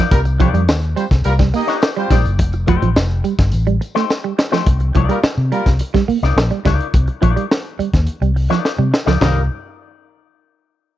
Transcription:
Already playing: F4 A#4 D5
0.00 D#4
0.11 C2 G3 A#3 F4 A#4, kick, closed hi-hat, tambourine
0.25 muted clean electric guitar stroke, closed hi-hat, tambourine
0.40 F3 G3 C4 D#4 F4 A#4 C5 D5, kick, closed hi-hat
0.54 F2 G3, closed hi-hat
0.68 D#2, snare, tambourine
0.82 closed hi-hat
0.96 G3 C4 F4 C5, closed hi-hat, tambourine
1.11 C2, kick, snare, closed hi-hat, tambourine
1.24 C2 G3 A#3 F4 A#4, muted clean electric guitar stroke, closed hi-hat, tambourine
1.39 G3, kick, snare, closed hi-hat
1.54 A#3 D#4 G4 D#5, open hi-hat, tambourine
1.67 D#4 F4 A#4 D5, snare, closed hi-hat, tambourine
1.82 muted clean electric guitar stroke, snare, tambourine
1.96 G3 C4 F4 C5, closed hi-hat
2.10 A#1 G3 D#4 F4 A#4 D5, kick, snare, closed hi-hat, tambourine
2.24 F#1, closed hi-hat, tambourine
2.39 F1, kick, closed hi-hat, tambourine
2.53 muted clean electric guitar stroke, closed hi-hat, tambourine
2.67 F3 A3 D#4 G4 C5, kick, closed hi-hat
2.82 A1 F3, closed hi-hat
2.96 F1, snare, tambourine
3.10 closed hi-hat
3.24 G3, closed hi-hat, tambourine
3.39 G1, kick, snare, closed hi-hat
3.52 A1, closed hi-hat, tambourine
3.67 G3, closed hi-hat
3.81 muted clean electric guitar stroke, closed hi-hat, tambourine
3.95 A3 D#4 G4 C5, snare, closed hi-hat
4.10 snare, tambourine
4.24 G3
4.38 muted clean electric guitar stroke, snare, tambourine
4.52 F3 A3 D#4 G4 C5, snare
4.66 C2, kick, closed hi-hat
4.80 muted clean electric guitar stroke, closed hi-hat
4.95 C2 F3 D#4 F4 A#4 D5, kick, closed hi-hat
5.09 G3 A#3 F4 A#4, closed hi-hat
5.23 muted fingered electric bass stroke, snare
5.38 C3
5.52 G3 A#3 F4 A#4, closed hi-hat
5.66 C2, kick, snare, closed hi-hat
5.79 muted clean electric guitar stroke, closed hi-hat
5.94 G3, kick, snare, closed hi-hat
6.08 A#3, muted fingered electric bass stroke, open hi-hat
6.23 C2 D#4 F4 A#4 D5, snare, closed hi-hat
6.36 A#1, muted clean electric guitar stroke, snare
6.51 G3, closed hi-hat
6.65 C#2 G3 D#4 F4 A#4 D5, kick, snare, closed hi-hat
6.80 closed hi-hat
6.94 C2, kick, closed hi-hat
7.07 muted clean electric guitar stroke, closed hi-hat
7.21 A#1 F3 D#4 F4 A#4 D5, kick, closed hi-hat
7.36 G3, closed hi-hat
7.51 snare
7.65 closed hi-hat
7.79 G3, muted fingered electric bass stroke, closed hi-hat
7.93 D#2, kick, snare, closed hi-hat
8.07 muted fingered electric bass stroke, closed hi-hat
8.21 C2 G3, closed hi-hat
8.36 muted clean electric guitar stroke, open hi-hat
8.50 F3 D#4 F4 A#4 D5, snare, closed hi-hat
8.65 snare
8.79 C3 G3
8.93 muted clean electric guitar stroke, snare
9.06 C#2 F3 D#4 F4 A#4 D5, snare
9.21 C2 D#3 G3 A#3 D#4 F4 A#4 D5, snare, floor tom, china

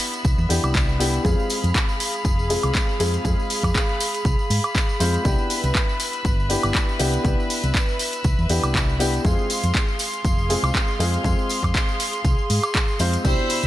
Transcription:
Already playing: B3 D4 E4 G4 E5 B5
0.00 open hi-hat
0.14 closed hi-hat, tambourine
0.25 C2, kick, closed hi-hat, tambourine
0.38 E2, tambourine
0.49 E2 B3 D4 E4 G4, open hi-hat, tambourine
0.63 C2, closed hi-hat, tambourine, high woodblock
0.74 kick, clap, closed hi-hat, tambourine
0.89 tambourine
0.99 B3 D4 E4 G4, open hi-hat, tambourine
1.14 closed hi-hat, tambourine
1.24 F2 G#3 C4 F4 G#4 F5, kick, closed hi-hat, tambourine
1.39 tambourine
1.50 open hi-hat, tambourine
1.64 F2, closed hi-hat, tambourine
1.75 kick, clap, closed hi-hat, tambourine
1.89 tambourine
2.00 open hi-hat, tambourine
2.14 closed hi-hat, tambourine
2.25 F1, kick, closed hi-hat, tambourine
2.39 tambourine
2.49 G#3 C4 F4 G#4, open hi-hat, tambourine
2.63 C2, closed hi-hat, tambourine, high woodblock
2.75 kick, clap, closed hi-hat, tambourine
2.89 tambourine
3.00 F2 G#3 C4 F4 G#4, open hi-hat, tambourine
3.14 closed hi-hat, tambourine
3.24 F2 G#3 C4 F4 G#4, kick, closed hi-hat, tambourine
3.40 tambourine
3.50 open hi-hat, tambourine
3.63 F2, kick, closed hi-hat, tambourine, high woodblock
3.75 kick, clap, closed hi-hat, tambourine
3.89 tambourine
4.00 open hi-hat, tambourine
4.14 closed hi-hat, tambourine
4.25 C2, kick, closed hi-hat, tambourine
4.39 tambourine
4.50 G#2, open hi-hat, tambourine
4.64 closed hi-hat, tambourine, high woodblock
4.75 kick, clap, closed hi-hat, tambourine
4.89 tambourine
5.00 F2 G#3 C4 F4 C5, open hi-hat, tambourine
5.14 closed hi-hat, tambourine
5.24 C2 B3 D4 E4 G4 B4 E5, kick, closed hi-hat, tambourine
5.38 tambourine
5.50 open hi-hat, tambourine
5.64 C2, closed hi-hat, tambourine
5.75 kick, clap, closed hi-hat, tambourine
5.89 tambourine
6.00 open hi-hat, tambourine
6.13 closed hi-hat, tambourine
6.25 G1, kick, closed hi-hat, tambourine
6.40 tambourine
6.49 B3 D4 E4 G4, open hi-hat, tambourine
6.63 G1, closed hi-hat, tambourine, high woodblock
6.75 kick, clap, closed hi-hat, tambourine
6.89 tambourine
6.99 C2 B3 D4 E4 G4, open hi-hat, tambourine
7.14 closed hi-hat, tambourine
7.23 C2 B3 D4 E4 G4, kick, closed hi-hat, tambourine
7.40 tambourine
7.50 open hi-hat, tambourine
7.64 C2, closed hi-hat, tambourine
7.75 kick, clap, closed hi-hat, tambourine
7.89 tambourine
7.99 open hi-hat, tambourine
8.13 closed hi-hat, tambourine
8.24 C2, kick, closed hi-hat, tambourine
8.39 E2, tambourine
8.49 E2 B3 D4 E4 G4, open hi-hat, tambourine
8.63 C2, closed hi-hat, tambourine, high woodblock
8.75 kick, clap, closed hi-hat, tambourine
8.89 tambourine
8.99 B3 D4 E4 G4, open hi-hat, tambourine
9.14 closed hi-hat, tambourine
9.24 F2 G#3 C4 F4 G#4 F5 C6, kick, closed hi-hat, tambourine
9.39 tambourine
9.50 open hi-hat, tambourine
9.64 F2, closed hi-hat, tambourine
9.74 kick, clap, closed hi-hat, tambourine
9.88 tambourine
9.99 open hi-hat, tambourine
10.14 closed hi-hat
10.25 F1, kick, closed hi-hat, tambourine
10.38 tambourine
10.49 G#3 C4 F4 G#4, open hi-hat, tambourine
10.63 C2, tambourine, high woodblock
10.75 kick, clap, closed hi-hat, tambourine
10.88 tambourine
10.99 F2 G#3 C4 F4 G#4, open hi-hat, tambourine
11.13 closed hi-hat, tambourine
11.23 F2 G#3 C4 F4 G#4, kick, closed hi-hat, tambourine
11.39 tambourine
11.49 open hi-hat, tambourine
11.63 F2, kick, tambourine, high woodblock
11.74 kick, clap, closed hi-hat, tambourine
11.88 tambourine
12.00 open hi-hat, tambourine
12.13 closed hi-hat, tambourine
12.24 C2, kick, closed hi-hat, tambourine
12.38 tambourine
12.50 G#2, open hi-hat, tambourine
12.63 tambourine, high woodblock
12.74 kick, clap, closed hi-hat, tambourine
12.88 tambourine
12.99 F2 G#3 C4 F4 C5, open hi-hat, tambourine
13.13 closed hi-hat, tambourine
13.24 C2 B2 D4 E4 G4 C5 E5 B5 E6, kick, closed hi-hat, crash, tambourine
13.39 tambourine
13.50 open hi-hat, tambourine
13.63 C2, tambourine

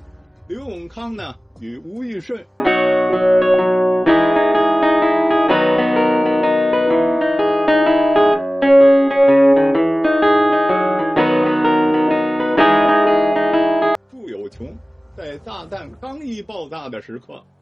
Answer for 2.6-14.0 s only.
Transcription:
2.64 B2 F#3 D#4 F#4 C#5
3.13 F#3
3.42 C#5
3.59 F#3
4.06 E3 G#3 D#4 E4 G#4
4.36 D#4
4.55 G#4
4.83 D#4
5.02 E4
5.31 G#4
5.48 D#3 F#3 B3 D#4 B4
5.78 B3
5.96 A#4
6.26 B3
6.43 D#4
6.73 B4
6.90 E3
7.21 D#4
7.39 G#4
7.68 D#4
7.86 E4
8.16 G#4
8.33 F#2
8.62 C#4
8.81 G#4
9.11 C#4
9.28 C#3
9.56 D#3
9.75 E3
10.04 D#4
10.22 G#4
10.52 D#4
10.69 F#3
10.99 E3
11.16 D#3 F#3 B3 D#4 B4
11.46 B3
11.64 A#4
11.94 B3
12.11 D#4
12.40 B4
12.57 E3 G#3 D#4 E4 G#4
12.88 D#4
13.07 G#4
13.36 D#4
13.54 E4
13.82 G#4

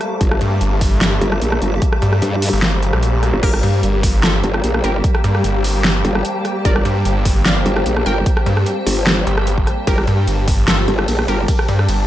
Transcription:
Already playing: G3 A3 A#3 G4 C5 F5 D6
0.01 cross-stick, closed hi-hat
0.21 G1, kick, closed hi-hat
0.31 cross-stick
0.41 G2, closed hi-hat
0.61 G1, closed hi-hat
0.81 kick, open hi-hat
1.01 snare, closed hi-hat
1.21 G1, closed hi-hat
1.32 cross-stick
1.42 A#1, closed hi-hat
1.52 cross-stick
1.62 G1, closed hi-hat
1.82 kick, closed hi-hat
1.93 cross-stick
2.02 G2, closed hi-hat
2.13 cross-stick
2.22 G2, closed hi-hat
2.42 open hi-hat
2.53 G1
2.62 snare, closed hi-hat
2.83 closed hi-hat
2.90 A#1 G5, cross-stick
3.03 closed hi-hat
3.23 cross-stick, closed hi-hat
3.33 G1
3.43 G1 G4 A#4, kick, closed hi-hat, crash
3.54 cross-stick
3.63 G2, closed hi-hat
3.83 G1, closed hi-hat
4.03 kick, open hi-hat
4.10 A5
4.23 F4 A4, snare, closed hi-hat
4.44 G1, closed hi-hat
4.54 cross-stick
4.64 A#1, closed hi-hat
4.74 cross-stick
4.84 G1 G4 A#4, closed hi-hat
5.04 kick, closed hi-hat
5.15 cross-stick
5.24 G2, closed hi-hat
5.35 cross-stick
5.44 G1, closed hi-hat
5.64 open hi-hat
5.84 snare, closed hi-hat
6.05 G1, closed hi-hat
6.15 cross-stick
6.25 closed hi-hat
6.45 cross-stick, closed hi-hat
6.65 G1 A#4 D5, kick, closed hi-hat
6.76 cross-stick
6.85 G2, closed hi-hat
7.05 G1, closed hi-hat
7.25 kick, open hi-hat
7.46 D5 F5, snare, closed hi-hat
7.66 G1, closed hi-hat
7.76 cross-stick
7.86 A#1, closed hi-hat
7.97 cross-stick
8.06 G1 A#4 G5, closed hi-hat
8.26 kick, closed hi-hat
8.37 cross-stick
8.46 G2, closed hi-hat
8.57 cross-stick
8.66 closed hi-hat
8.87 G1, open hi-hat
9.07 snare, closed hi-hat
9.27 G1, closed hi-hat
9.38 cross-stick
9.47 closed hi-hat
9.58 kick
9.67 cross-stick, closed hi-hat
9.87 G1 G4 A#4 A5, kick, closed hi-hat, ride
9.98 cross-stick
10.07 G2, closed hi-hat
10.27 G1, closed hi-hat, ride
10.48 kick, open hi-hat
10.54 D6
10.68 F4 A4, snare, closed hi-hat, ride
10.88 G1, closed hi-hat
10.99 cross-stick
11.08 A#1, closed hi-hat, ride
11.19 cross-stick
11.28 G1 G4 A#4, closed hi-hat
11.48 kick, closed hi-hat, ride
11.59 cross-stick
11.68 G2, closed hi-hat
11.79 cross-stick
11.89 G1, closed hi-hat, ride

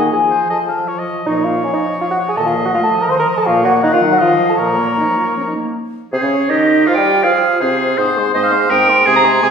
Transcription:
Already playing: A#3 D#5 G#5
0.12 F3 G#4 G#5
0.30 F3 C5
0.50 F3 A4 D#5 A5
0.68 F3 F5
0.88 F3 C#5
0.99 D#5
1.08 F3
1.26 A#2 F3 D#4 C#5 D#5
1.45 F3 F4 F5
1.63 F3 C#4 C#5
1.74 D#4 D#5
1.83 F3
2.00 F3 F4 F5
2.11 F#4 F#5
2.18 F3
2.28 G#4 G#5
2.37 A#2 D#3 A4 D#5 A5
2.46 F4 F5
2.54 F3
2.65 F#4 F#5
2.73 A3 F4 F5
2.83 A4 A5
2.90 F3
3.01 A#4 A#5
3.08 D#3 C5 C6
3.18 A#4 A#5
3.26 F3
3.36 A4 A5
3.45 A#2 F3 F4 C#5 F5
3.63 A#3 F#4 F#5
3.82 D#3 D#4 D#5 F#5
3.93 F4 F5
4.01 F#3
4.11 F#4 F#5
4.19 D#3 F3 F4 D#5 F5
4.40 F3
4.49 A4 A5
4.57 A#2 F3 A#4 C#5 A#5
4.78 A#3
4.97 F3 D#4
5.17 A#3 F4
5.36 F3 C#4
5.47 D#4
5.56 A#3
6.13 C3 C4 G#4 C5
6.21 C#3 C#4 C#5
6.49 D#3 D#4 G4 D#5
6.86 F3 F4 F5
6.94 G3 G4 G5
7.23 F3 F4 G#4 F5
7.60 C3 C4 G#4 C5
7.98 G#2 C4 C5 D#6
8.17 G#3 C6
8.34 G#2 C4 C5 D#5 D#6
8.43 F5
8.52 G#3 C6
8.70 G#2 C4 A#4 G5 D#6
8.90 G#3 C6
9.06 C3 C4 G#4 G#5 D#6
9.16 A#5
9.25 G#3 C6
9.43 C3 C4 G#5 D#6

